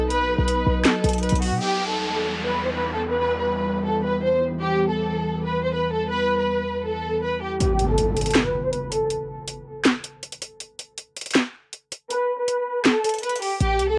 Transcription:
Already playing: B1 F#3 B3 D#4
0.10 B4, closed hi-hat
0.38 B1 B4
0.48 closed hi-hat
0.67 B1
0.85 A4, snare, clap, closed hi-hat
1.04 B1, closed hi-hat
1.09 closed hi-hat
1.13 closed hi-hat
1.18 closed hi-hat
1.23 B4, closed hi-hat
1.29 B1, closed hi-hat
1.35 closed hi-hat
1.41 F#4, open hi-hat
1.51 B2
1.60 E2 E3 G3 B3 G4, downlifter
1.88 A4
2.45 B4
2.64 C5
2.73 B4
2.92 A4
3.10 B4
3.39 B4
3.85 A4
4.04 B4
4.23 C5
4.61 G4
4.88 A4
5.45 B4
5.63 C5
5.73 B4
5.92 A4
6.11 B4
6.38 B4
6.85 A4
7.23 B4
7.42 G4
7.60 G4, closed hi-hat, impact
7.79 closed hi-hat
7.89 A4
7.98 closed hi-hat
8.17 closed hi-hat
8.21 closed hi-hat
8.26 closed hi-hat
8.31 closed hi-hat
8.35 snare, clap, closed hi-hat
8.45 B4
8.64 C5
8.73 B4, closed hi-hat
8.92 A4, closed hi-hat
9.10 closed hi-hat
9.48 closed hi-hat
9.85 snare, clap, closed hi-hat
10.04 closed hi-hat
10.23 closed hi-hat
10.32 closed hi-hat
10.42 closed hi-hat
10.60 closed hi-hat
10.79 closed hi-hat
10.98 closed hi-hat
11.17 closed hi-hat
11.21 closed hi-hat
11.26 closed hi-hat
11.31 closed hi-hat
11.35 snare, clap, closed hi-hat
11.73 closed hi-hat
11.92 closed hi-hat
12.10 B4, closed hi-hat
12.38 B4
12.48 closed hi-hat
12.85 A4, snare, clap, closed hi-hat
13.04 closed hi-hat
13.09 closed hi-hat
13.14 closed hi-hat
13.18 closed hi-hat
13.23 B4, closed hi-hat
13.29 closed hi-hat
13.35 closed hi-hat
13.42 G4, open hi-hat
13.60 A1 G4, closed hi-hat
13.79 C2, closed hi-hat
13.89 A4

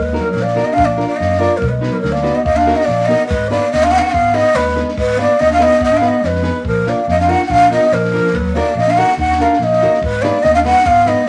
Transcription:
Already playing: D#2 G#3
0.02 B4
0.12 A#3 D#4 F#4 A#4, snare
0.20 F#3 A#4
0.29 F#3 A#4
0.34 A#1, snare
0.41 A#3 D5
0.48 snare
0.55 A#3 D#4 F#4 A#4, snare
0.63 B3 D#5
0.73 D4 F5
0.77 A#1, kick
0.85 A#3 D5
0.96 A#3 D4 F4 A#4, snare
1.07 A#3 D5
1.15 A#3 D#5
1.20 F#2, snare
1.33 A#3, snare
1.38 A#3 D4 F4 A#4 D5, snare
1.57 F#3 A#4
1.61 B1, kick
1.68 G#3 B4
1.81 B3 D#4 F#4 B4, snare
1.91 F#3 A#4
2.00 D2 F#3 A#4
2.05 snare
2.12 A#3 D5, snare
2.22 B3 D#4 F#4 B4, snare
2.34 B3 D#5
2.44 D#2 A#3 D#5, kick
2.56 D4 F5, snare
2.66 A#3 D#4 F#4 A#4, snare
2.76 B3 D#5
2.80 snare
2.85 A#1 A#3 D5
2.90 snare
3.01 snare
3.05 A#3 B3 D#4 D#5
3.10 F#4 A#4, snare
3.27 G#1 G#3 B4, kick
3.50 A#3 B3 D#4 G#4 B4 D5, snare
3.72 D#2 B3 D#5, snare
3.83 D4 F5, snare
3.91 B3 D#4 G#4 B4 F#5
3.95 D4 F5, snare
4.02 D#4 F#5, snare
4.11 G#1 B3 F5, kick
4.32 B3 D#4 G#4 B4 D#5
4.37 snare
4.54 D#2 G#3 B4, snare
4.68 snare
4.76 B3 D#4 G#4 B4, snare
4.88 snare
4.97 G#1 G#3 B4, kick
5.17 A#3 B3 D#4 G#4 B4 D5, snare
5.40 D#2 B3 D#5, snare
5.50 D4 F5, snare
5.58 B3 D#4 G#4 B4, snare
5.63 D#5
5.72 snare
5.79 G#1 B3, kick
5.84 D#5
5.92 D4, snare
5.97 B3 F5
6.01 B3 D#4 G#4 B4, snare
6.08 D#5
6.21 F2 G#3, snare
6.28 B4
6.35 snare
6.42 B3 D#4 G#4 B4, snare
6.64 A#1 F3 A#4, kick
6.85 A#3 D4 F4 A#4 D5, snare
7.07 F2 A#3 D#5, snare
7.19 D4 F5, snare
7.27 A#3 D4 D#4 F4 A#4 F#5, snare
7.42 D#4, snare
7.47 A#1 F#5, kick
7.51 D4 F5
7.70 A#3 B3 D4 F4 A#4 D#5, snare
7.91 A#1 F3 A#4, snare
8.05 snare
8.12 A#3 D4 F4 A#4, snare
8.27 snare
8.33 D#2 F#3 B4, kick
8.54 A#3 D#4 F#4 A#4 D5
8.58 snare
8.75 A#1 A#3 D#5, snare
8.87 D4 F5, snare
8.96 A#3 D#4 F#4 A#4 F#5, snare
9.12 snare
9.17 D#2 D#4 F#5, kick
9.32 snare
9.38 A#3 D4 D#4 F#4 A#4 F5, snare
9.53 snare
9.59 A#1 A#3, snare
9.63 D#5
9.73 snare
9.81 A#3 D#4 F#4 A#4, snare
9.94 snare
10.00 G#1 G#3 B4, kick
10.22 G#3 A#3 B3 D#4 G#4 B4 D5, snare
10.42 D#2 B3 D#5, snare
10.55 D4 F5, snare
10.64 G#3 B3 D#4 G#4 B4 F#5, snare
10.77 snare
10.84 G#1 B3 F5, kick
11.04 G#3 B3 D#4 G#4 B4 D#5, snare
11.25 G#3

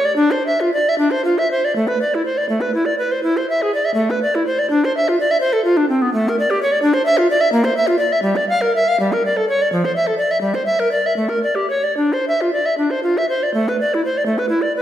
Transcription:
0.05 D5
0.16 D4
0.31 C5
0.47 E5
0.61 F4
0.74 D5
0.89 E5
0.98 D4
1.11 C5
1.25 F4
1.38 E5
1.51 C5
1.65 D5
1.76 A3
1.88 B4
2.02 D5
2.15 E4
2.25 C5
2.38 D5
2.49 A3
2.61 B4
2.74 E4
2.85 D5
2.99 B4
3.11 C5
3.23 E4
3.37 C5
3.50 E5
3.62 G#4
3.74 D5
3.85 E5
3.94 A3
4.10 B4
4.23 D5
4.35 E4
4.47 C5
4.59 D5
4.70 D4
4.85 C5
4.97 E5
5.08 F4
5.20 D5
5.31 E5
5.41 C5
5.53 A4
5.65 F4
5.77 D4
5.89 C4
6.02 B3
6.13 A3
6.29 A#4
6.39 D5
6.50 G4
6.63 C#5
6.72 D5
6.82 D4
6.94 C5
7.06 E5
7.18 F4
7.31 D5
7.41 E5
7.52 A#3
7.64 C5
7.77 E5
7.87 F4
7.99 D5
8.12 E5
8.22 G3
8.36 D5
8.49 F5
8.61 A#4
8.76 E5
8.88 F5
9.00 G3
9.12 A#4
9.26 D5
9.37 A4
9.49 C#5
9.62 D5
9.72 F3
9.85 C5
9.96 E5
10.07 A4
10.18 D5
10.31 E5
10.41 G3
10.54 C5
10.66 E5
10.80 A#4
10.92 D5
11.06 E5
11.16 A3
11.29 A#4
11.43 D5
11.55 G4
11.70 C#5
11.84 D5
11.97 D4
12.13 C5
12.28 E5
12.41 F4
12.53 D5
12.66 E5
12.78 D4
12.90 C5
13.03 F4
13.18 E5
13.29 C5
13.43 D5
13.54 A3
13.68 B4
13.81 D5
13.94 E4
14.05 C5
14.17 D5
14.26 A3
14.38 B4
14.49 E4
14.62 D5
14.77 B4

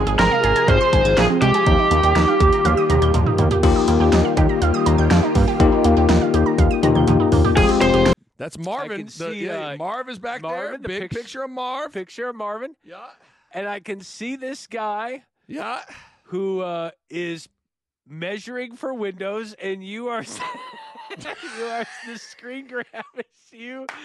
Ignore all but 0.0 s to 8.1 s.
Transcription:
Already playing: C3 F3 G#3 F4 G#4
0.07 G#1 G#4, closed hi-hat
0.19 G#1 C4 A#4, snare, closed hi-hat
0.31 F5
0.44 G#1 G#4, closed hi-hat
0.56 G#5, closed hi-hat
0.68 G#1 C5 F5, kick, closed hi-hat
0.81 C6
0.93 G#1 G#5, kick, closed hi-hat
1.05 G#1 G#6, closed hi-hat
1.17 A#1 F3 G#4, snare, closed hi-hat
1.30 C4
1.42 C2 G#3 G4, closed hi-hat
1.54 G#4, closed hi-hat
1.67 D#2 D#3 F3 G3 A#3 F4 G4, kick, closed hi-hat
1.79 D#4
1.91 D#2 A#3, closed hi-hat
2.03 D#2 G4, closed hi-hat
2.16 D#2 D#4, snare, closed hi-hat
2.28 F5
2.40 D#2 G4, kick, closed hi-hat
2.53 A#5, closed hi-hat
2.65 D#2 F5, closed hi-hat, high tom
2.77 D#6
2.89 D#2 A#5, closed hi-hat, mid tom
3.02 D#2 G6, closed hi-hat
3.14 D#2 F3, closed hi-hat, mid tom
3.26 D#4, mid tom
3.38 D#2 A#3, closed hi-hat, floor tom
3.51 G4, closed hi-hat, floor tom
3.63 D#2 D#3 F3 G3 A#3 D#4 F4 G4, kick, closed hi-hat, crash
3.76 D#4
3.88 D#2 A#3, closed hi-hat
4.00 D#2 G4
4.12 D#2 D#4, snare, closed hi-hat
4.25 F5
4.37 D#2 G4, kick, closed hi-hat
4.49 A#5
4.62 D#2 F5, closed hi-hat
4.74 D#6
4.86 D#2 A#5, closed hi-hat
4.98 D#2 G6
5.11 F2 F3, snare, closed hi-hat
5.23 D#4
5.35 G2 A#3, kick, open hi-hat
5.48 G4
5.60 D#2 F3 A#3 D#4 F4 G4, kick, closed hi-hat
5.72 D#4
5.84 D#2 A#3, closed hi-hat
5.97 D#2 G4
6.09 D#2 D#4, snare, closed hi-hat
6.21 F5
6.34 D#2 G4, closed hi-hat
6.46 A#5
6.58 D#2 F5, kick, closed hi-hat, high tom
6.71 D#6
6.83 D#2 A#3 D#4 F4 G4 A#5, closed hi-hat, mid tom
6.95 D#2 G6, mid tom
7.07 D#2 F3, closed hi-hat, mid tom
7.20 D#4
7.32 D#2 A#3, floor tom, open hi-hat
7.44 G4, floor tom
7.57 F1 F3 G#3 C4 F4 G4 G#4, kick, closed hi-hat, crash
7.69 C4, closed hi-hat
7.81 F1 G#3 C5, closed hi-hat
7.94 F1 G4, closed hi-hat
8.06 F1 C4, snare, closed hi-hat

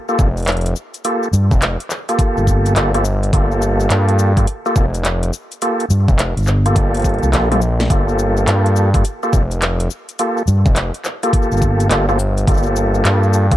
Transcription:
0.09 A#3 F4 G4 A4, shaker
0.19 F1, kick, cross-stick, shaker
0.37 closed hi-hat, shaker
0.40 closed hi-hat
0.42 closed hi-hat
0.45 clap, closed hi-hat
0.48 closed hi-hat, shaker
0.52 closed hi-hat
0.57 closed hi-hat
0.61 closed hi-hat
0.66 closed hi-hat, shaker
0.76 shaker
0.94 closed hi-hat, shaker
1.05 A#3 F4 G4 A4, closed hi-hat, shaker
1.23 shaker
1.33 G2, shaker
1.51 F1, kick, shaker
1.62 clap, closed hi-hat, shaker
1.80 closed hi-hat, shaker
1.90 clap, shaker
2.09 A#3 F4 G4 A4, cross-stick, closed hi-hat, shaker
2.19 kick, closed hi-hat, shaker
2.37 G1, shaker
2.47 kick, shaker
2.66 closed hi-hat, shaker
2.76 G1 A#3 F4 G4 A4, clap, closed hi-hat, shaker
2.94 A#3 F4 G4 A4, cross-stick, closed hi-hat, shaker
3.05 shaker
3.23 closed hi-hat, shaker
3.33 G1 A#3 F4 G4 A4, kick, closed hi-hat, shaker
3.52 shaker
3.62 shaker
3.80 shaker
3.90 G2, clap, closed hi-hat, shaker
4.09 closed hi-hat, shaker
4.19 shaker
4.37 A#3 F4 G4 A4, kick, cross-stick, closed hi-hat, shaker
4.47 closed hi-hat, shaker
4.66 A#3 F4 G4 A4, shaker
4.76 F1, kick, cross-stick, shaker
4.81 cross-stick
4.85 cross-stick
4.90 cross-stick
4.94 cross-stick, closed hi-hat, shaker
4.97 cross-stick
5.00 cross-stick
5.02 cross-stick, clap, closed hi-hat, shaker
5.23 closed hi-hat, shaker
5.33 shaker
5.52 closed hi-hat, shaker
5.62 A#3 F4 G4 A4, closed hi-hat, shaker
5.80 closed hi-hat, shaker
5.90 G2, shaker
6.08 F1, kick, shaker
6.19 clap, closed hi-hat, shaker
6.37 G1, closed hi-hat, shaker
6.39 shaker
6.42 shaker
6.44 shaker
6.46 clap, shaker
6.47 shaker
6.66 A#3 F4 G4 A4, cross-stick, closed hi-hat, shaker
6.76 G1, kick, closed hi-hat, shaker
6.94 closed hi-hat, shaker
6.97 closed hi-hat
6.99 closed hi-hat
7.02 kick, closed hi-hat, shaker
7.09 closed hi-hat
7.14 closed hi-hat
7.18 closed hi-hat
7.23 C2, shaker
7.33 A#1 A#3 F4 G4 A4, snare, clap, closed hi-hat, shaker
7.52 A#3 F4 G4 A4, closed hi-hat, high tom, shaker
7.62 shaker
7.80 snare, closed hi-hat, shaker
7.90 G1 A#3 F4 G4 A4, kick, closed hi-hat, shaker
8.09 shaker
8.19 shaker
8.37 shaker
8.47 G2, clap, closed hi-hat, shaker
8.66 closed hi-hat, shaker
8.76 shaker
8.94 A#3 F4 G4 A4, kick, cross-stick, closed hi-hat, shaker
9.05 closed hi-hat, shaker
9.23 A#3 F4 G4 A4, shaker
9.33 F1, kick, cross-stick, shaker
9.51 closed hi-hat, shaker
9.62 clap, closed hi-hat, shaker
9.80 closed hi-hat, shaker
9.90 shaker
10.09 closed hi-hat, shaker
10.19 A#3 F4 G4 A4, closed hi-hat, shaker
10.37 shaker
10.48 G2, shaker
10.66 F1, kick, shaker
10.76 clap, closed hi-hat, shaker
10.94 closed hi-hat, shaker
11.05 clap, shaker
11.23 A#3 F4 G4 A4, cross-stick, closed hi-hat, shaker
11.33 kick, closed hi-hat, shaker
11.42 shaker
11.52 G1, shaker
11.57 shaker
11.62 kick, shaker
11.80 closed hi-hat, shaker
11.90 G1 A#3 F4 G4 A4, clap, closed hi-hat, shaker
12.09 A#3 F4 G4 A4, cross-stick, shaker
12.19 shaker
12.38 closed hi-hat, shaker
12.47 G1 A#3 F4 G4 A4, kick, closed hi-hat, shaker
12.51 shaker
12.54 shaker
12.57 shaker
12.63 shaker
12.66 shaker
12.76 shaker
12.95 shaker
13.05 G2, clap, closed hi-hat, shaker
13.23 shaker
13.33 shaker
13.52 A#3 F4 G4 A4, kick, cross-stick, closed hi-hat, shaker

